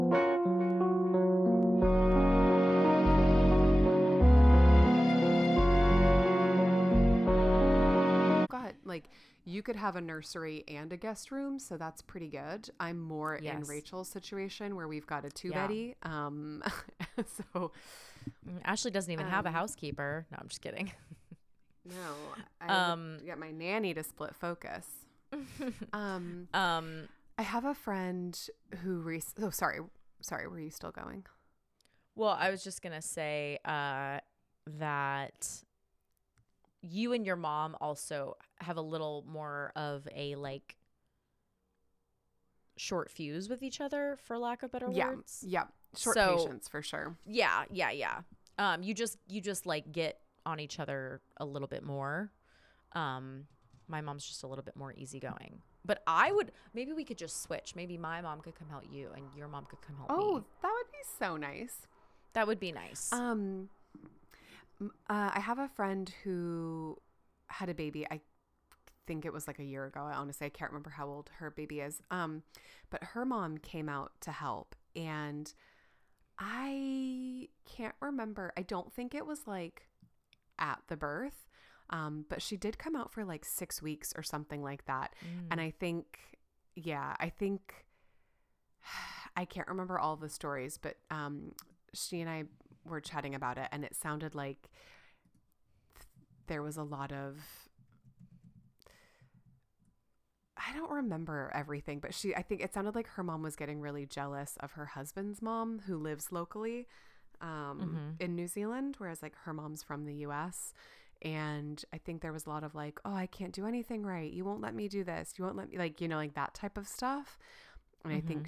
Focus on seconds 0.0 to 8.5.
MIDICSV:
0, 0, Header, 1, 5, 480
1, 0, Start_track
1, 0, Key_signature, -6, "minor"
1, 0, Tempo, 681818
1, 1277, Time_signature, 4, 2, 24, 8
1, 5964, End_track
2, 0, Start_track
2, 0, Title_t, "Horn section"
2, 0, Program_c, 0, 61
2, 88, Note_on_c, 0, 61, 96
2, 88, Note_on_c, 0, 66, 94
2, 88, Note_on_c, 0, 70, 97
2, 88, Note_on_c, 0, 73, 104
2, 237, Note_off_c, 0, 66, 0
2, 238, Note_off_c, 0, 61, 0
2, 238, Note_off_c, 0, 70, 0
2, 238, Note_off_c, 0, 73, 0
2, 1274, Note_on_c, 0, 58, 91
2, 1274, Note_on_c, 0, 63, 82
2, 1274, Note_on_c, 0, 66, 80
2, 1274, Note_on_c, 0, 70, 99
2, 2687, Note_off_c, 0, 58, 0
2, 2687, Note_off_c, 0, 63, 0
2, 2687, Note_off_c, 0, 66, 0
2, 2687, Note_off_c, 0, 70, 0
2, 2964, Note_on_c, 0, 59, 89
2, 2964, Note_on_c, 0, 65, 78
2, 2964, Note_on_c, 0, 68, 88
2, 2964, Note_on_c, 0, 71, 97
2, 3666, Note_off_c, 0, 59, 0
2, 3666, Note_off_c, 0, 65, 0
2, 3666, Note_off_c, 0, 68, 0
2, 3666, Note_off_c, 0, 71, 0
2, 3915, Note_on_c, 0, 61, 94
2, 3915, Note_on_c, 0, 66, 93
2, 3915, Note_on_c, 0, 73, 103
2, 3916, Note_on_c, 0, 70, 86
2, 4857, Note_off_c, 0, 61, 0
2, 4857, Note_off_c, 0, 66, 0
2, 4857, Note_off_c, 0, 70, 0
2, 4857, Note_off_c, 0, 73, 0
2, 5109, Note_on_c, 0, 63, 87
2, 5109, Note_on_c, 0, 66, 93
2, 5109, Note_on_c, 0, 70, 93
2, 5109, Note_on_c, 0, 75, 95
2, 5964, Note_off_c, 0, 63, 0
2, 5964, Note_off_c, 0, 66, 0
2, 5964, Note_off_c, 0, 70, 0
2, 5964, Note_off_c, 0, 75, 0
2, 5964, End_track
3, 0, Start_track
3, 0, Title_t, "Tine electric piano"
3, 0, Program_c, 1, 4
3, 0, Control_c, 1, 64, 127
3, 0, Note_on_c, 1, 53, 79
3, 0, Note_on_c, 1, 59, 72
3, 72, Note_off_c, 1, 59, 0
3, 77, Note_off_c, 1, 53, 0
3, 80, Note_on_c, 1, 65, 87
3, 85, Control_c, 1, 64, 0
3, 187, Control_c, 1, 64, 127
3, 318, Note_on_c, 1, 54, 71
3, 567, Note_on_c, 1, 66, 80
3, 792, Note_off_c, 1, 54, 0
3, 801, Note_on_c, 1, 54, 86
3, 1027, Note_on_c, 1, 58, 73
3, 1038, Note_off_c, 1, 65, 0
3, 1272, Note_off_c, 1, 54, 0
3, 1272, Note_off_c, 1, 58, 0
3, 1280, Note_on_c, 1, 54, 86
3, 1282, Note_off_c, 1, 66, 0
3, 1287, Control_c, 1, 64, 0
3, 1389, Control_c, 1, 64, 127
3, 1520, Note_on_c, 1, 61, 79
3, 1749, Note_off_c, 1, 54, 0
3, 1758, Note_on_c, 1, 54, 76
3, 2002, Note_on_c, 1, 63, 94
3, 2227, Note_off_c, 1, 54, 0
3, 2235, Note_on_c, 1, 54, 76
3, 2472, Note_on_c, 1, 66, 76
3, 2478, Note_off_c, 1, 61, 0
3, 2707, Note_off_c, 1, 54, 0
3, 2716, Note_on_c, 1, 54, 87
3, 2955, Note_off_c, 1, 66, 0
3, 2956, Note_off_c, 1, 54, 0
3, 2957, Note_on_c, 1, 59, 74
3, 2960, Note_off_c, 1, 63, 0
3, 2967, Control_c, 1, 64, 0
3, 3078, Control_c, 1, 64, 127
3, 3193, Note_on_c, 1, 53, 90
3, 3414, Note_off_c, 1, 59, 0
3, 3422, Note_on_c, 1, 59, 73
3, 3663, Note_off_c, 1, 53, 0
3, 3672, Note_on_c, 1, 53, 77
3, 3910, Note_off_c, 1, 59, 0
3, 3914, Note_off_c, 1, 53, 0
3, 3917, Note_on_c, 1, 65, 90
3, 3926, Control_c, 1, 64, 0
3, 4050, Control_c, 1, 64, 127
3, 4154, Note_on_c, 1, 54, 74
3, 4405, Note_on_c, 1, 66, 82
3, 4629, Note_off_c, 1, 54, 0
3, 4638, Note_on_c, 1, 54, 88
3, 4866, Note_on_c, 1, 58, 73
3, 4877, Note_off_c, 1, 65, 0
3, 5112, Note_off_c, 1, 54, 0
3, 5112, Note_off_c, 1, 58, 0
3, 5120, Note_on_c, 1, 54, 86
3, 5121, Note_off_c, 1, 66, 0
3, 5126, Control_c, 1, 64, 0
3, 5234, Control_c, 1, 64, 127
3, 5358, Note_on_c, 1, 61, 77
3, 5589, Note_off_c, 1, 54, 0
3, 5598, Note_on_c, 1, 54, 74
3, 5842, Note_on_c, 1, 63, 93
3, 5964, Note_off_c, 1, 54, 0
3, 5964, Note_off_c, 1, 61, 0
3, 5964, Note_off_c, 1, 63, 0
3, 5964, End_track
4, 0, Start_track
4, 0, Title_t, "String section"
4, 0, Program_c, 2, 48
4, 1264, Note_on_c, 2, 54, 78
4, 1264, Note_on_c, 2, 63, 94
4, 1265, Note_on_c, 2, 49, 81
4, 1265, Note_on_c, 2, 58, 73
4, 2934, Note_off_c, 2, 54, 0
4, 2934, Note_off_c, 2, 58, 0
4, 2934, Note_off_c, 2, 63, 0
4, 2970, Note_on_c, 2, 56, 79
4, 2970, Note_on_c, 2, 77, 93
4, 2971, Note_on_c, 2, 59, 72
4, 3914, Note_off_c, 2, 56, 0
4, 3914, Note_off_c, 2, 59, 0
4, 3914, Note_on_c, 2, 54, 79
4, 3914, Note_on_c, 2, 58, 77
4, 5083, Note_off_c, 2, 49, 0
4, 5102, Note_off_c, 2, 77, 0
4, 5103, Note_off_c, 2, 54, 0
4, 5124, Note_on_c, 2, 49, 81
4, 5124, Note_on_c, 2, 54, 73
4, 5124, Note_on_c, 2, 63, 94
4, 5964, Note_off_c, 2, 49, 0
4, 5964, Note_off_c, 2, 54, 0
4, 5964, Note_off_c, 2, 58, 0
4, 5964, Note_off_c, 2, 63, 0
4, 5964, End_track
5, 0, Start_track
5, 0, Title_t, "Sub bass"
5, 0, Program_c, 3, 38
5, 1283, Note_on_c, 3, 27, 104
5, 1709, Note_off_c, 3, 27, 0
5, 2149, Note_on_c, 3, 30, 100
5, 2692, Note_off_c, 3, 30, 0
5, 2963, Note_on_c, 3, 37, 95
5, 3389, Note_off_c, 3, 37, 0
5, 3923, Note_on_c, 3, 30, 101
5, 4349, Note_off_c, 3, 30, 0
5, 4883, Note_on_c, 3, 30, 94
5, 5010, Note_off_c, 3, 30, 0
5, 5121, Note_on_c, 3, 27, 108
5, 5548, Note_off_c, 3, 27, 0
5, 5964, End_track
0, 0, End_of_file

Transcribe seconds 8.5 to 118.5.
got like you could have a nursery and a guest room, so that's pretty good. I'm more in Rachel's situation where we've got a two Yeah. beddy. Um, so Mm, Ashley doesn't even have a Um, housekeeper. No, I'm just kidding. no, I Um, um, get my nanny to split focus. um, um I have a friend who. Re- oh, sorry, sorry. Were you still going? Well, I was just gonna say uh, that you and your mom also have a little more of a like short fuse with each other, for lack of better Yeah, words. yeah. Short So- patience for sure. Yeah, yeah, yeah. Um, you just you just like get on each other a little bit more. Um, my mom's just a little bit more easygoing. But I would maybe we could just switch. Maybe my mom could come help you, and your mom could come help Oh, me. that would be so nice. That would be nice. Um, uh, I have a friend who had a baby. I think it was like a year ago. I honestly, I can't remember how old her baby is. Um, but her mom came out to help, and I can't remember. I don't think it was like at the birth, um, but she did come out for like six weeks or something like that. And I think, yeah, I think I can't remember all the stories, but um, she and I were chatting about it, and it sounded like there was a lot of I don't remember everything, but she I think it sounded like her mom was getting really jealous of her husband's mom who lives locally um, in New Zealand, whereas like her mom's from the US. And I think there was a lot of like, oh, I can't do anything right. You won't let me do this. You won't let me like, you know, like that type of stuff. And I think